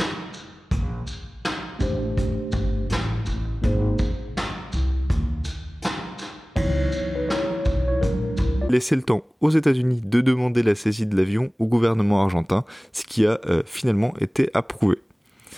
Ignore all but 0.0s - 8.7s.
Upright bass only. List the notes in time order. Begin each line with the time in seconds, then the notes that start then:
0.71 A#1
1.81 A1
2.54 G1
2.91 A1
3.27 A1
3.64 G#1
4.74 C2
5.10 D#2
6.57 C#2
7.66 B1
8.03 A#1
8.39 C2